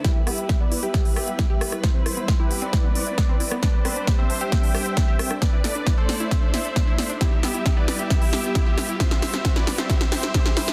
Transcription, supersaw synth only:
\new Staff \with { instrumentName = "Supersaw synth" } { \time 4/4 \key e \phrygian \tempo 4 = 134 <g' e''>8 <g' e''>8. <b' d''>8 <g' e''>2 r16 | <e' c''>8 <e' c''>8. <g' b'>8 <b' d''>2 r16 | <b' d''>8 <b' d''>8. <c'' e''>8 <e'' g''>2 r16 | <b' d''>8 <b' d''>8. <a' c''>8 <c'' e''>2 r16 |
<g' e''>8 <g' e''>8. <b' d''>8 <g' e''>2 r16 | <c'' e''>8 <c'' e''>8. <b' d''>8 <c'' e''>2 r16 | }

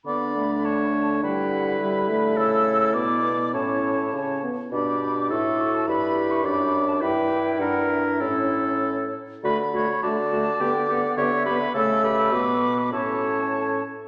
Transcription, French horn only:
\new Staff \with { instrumentName = "French horn" } { \time 2/4 \key d \major \tempo 4 = 102 b8 a4. | g4 g8 a8~ | a4 b8 b8 | cis'4 cis'8 b8 |
d'4 e'4~ | e'4 d'4 | e'4 d'4 | cis'4. r8 |
a8 a8 a8 a8 | b8 b8 b8 b8 | a4 b4 | cis'4. r8 | }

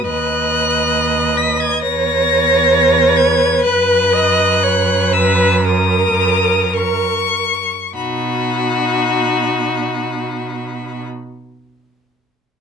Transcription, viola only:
\new Staff \with { instrumentName = "Viola" } { \time 4/4 \key b \major \tempo 4 = 57 dis''2 cis''2 | b'8 dis''8 cis''8 b'8 ais'4 ais'8 r8 | dis'1 | }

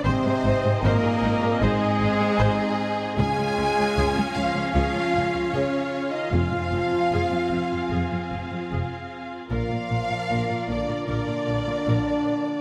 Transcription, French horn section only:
\new Staff \with { instrumentName = "French horn section" } { \time 4/4 \key f \minor \tempo 4 = 76 c'4 bes4 aes2 | aes'4. f'8 f'4 des'8. ees'16 | f'2. r4 | f'4. d'8 d'2 | }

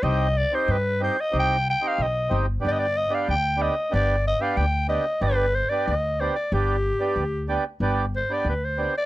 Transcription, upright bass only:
\new Staff \with { instrumentName = "Upright bass" } { \clef bass \time 2/4 \tempo 4 = 93 c,4 g,4 | c,4 b,,8 g,,8 | g,,4 d,4 | g,,4 d,4 |
g,,4 d,4 | g,,4 d,4 | g,,4 d,4 | }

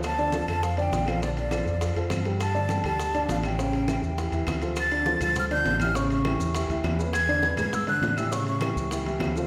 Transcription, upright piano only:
\new Staff \with { instrumentName = "Upright piano" } { \time 4/4 \key d \minor \tempo 4 = 202 <f f' a'>8 <d d' d''>8 <f f' a'>8 <f f' a'>4 <d d' d''>4 <f f' a'>8 | <d d' d''>4 <f f' a'>4 <f f' a'>8 <f f' a'>4 <g g' a'>8~ | <g g' a'>8 <d d' d''>8 <g g' a'>8 <g g' a'>4 <d d' d''>4 <e e' g'>8 | <cis cis' cis''>4 <e e' g'>4 <e e' g'>8 <e e' g'>4 <f f' a'>8 |
r8 <d d' d''>8 <f f' a'>8 <f f' a'>4 <d d' d''>4 <e e' g'>8 | <cis cis' cis''>4 <e e' g'>4 <e e' g'>8 <e e' g'>4 <gis gis' b'>8~ | <gis gis' b'>8 <d d' d''>8 <gis gis' b'>8 <gis gis' b'>4 <d d' d''>4 <e e' g'>8 | <cis cis' cis''>4 <e e' g'>4 <e e' g'>8 <e e' g'>4 <f f' a'>8 | }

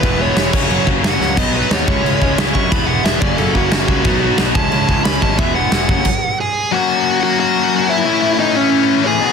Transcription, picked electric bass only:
\new Staff \with { instrumentName = "Picked electric bass" } { \clef bass \time 4/4 \key fis \mixolydian \tempo 4 = 180 e,,4 e,,8 fis,,8 fis,,8 fis,,8 fis,,8 cis,8 | b,,4 dis,8 cis,8 cis,8 cis,8 cis,8 fis,8 | e,,4 e,,8 fis,,8 fis,,8 fis,,8 fis,,8 cis,8 | b,,4 b,,8 cis,8 cis,8 cis,8 cis,8 gis,,8 |
e,,4 e,,8 fis,,8 r2 | r1 | r1 | }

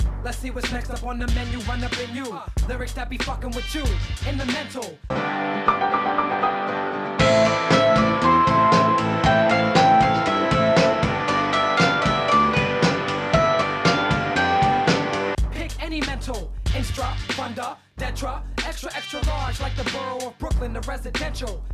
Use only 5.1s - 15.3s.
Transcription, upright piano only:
\new Staff \with { instrumentName = "Upright piano" } { \time 4/4 \key a \minor \tempo 4 = 117 r4 d'''16 g''16 d'''16 g''16 d'''16 g''16 <g'' ees'''>4 r8 | r1 | r1 | r1 |
r1 | }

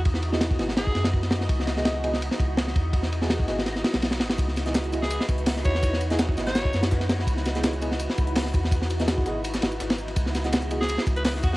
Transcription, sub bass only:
\new Staff \with { instrumentName = "Sub bass" } { \clef bass \time 4/4 \key cis \minor \tempo 4 = 166 e,4. gis,,4 fis,4. | cis,2~ cis,16 r16 cis,4 e,8~ | e,4. gis,,4 r16 b,,8. gis,,8 | cis,2~ cis,16 r16 cis,4 e,8~ |
e,4. gis,,4 fis,4. | cis,2~ cis,16 r16 cis,4 e,8~ | e,4. gis,,4 gis,,8 gis,,4 | cis,2~ cis,16 r16 cis,4 e,8 | }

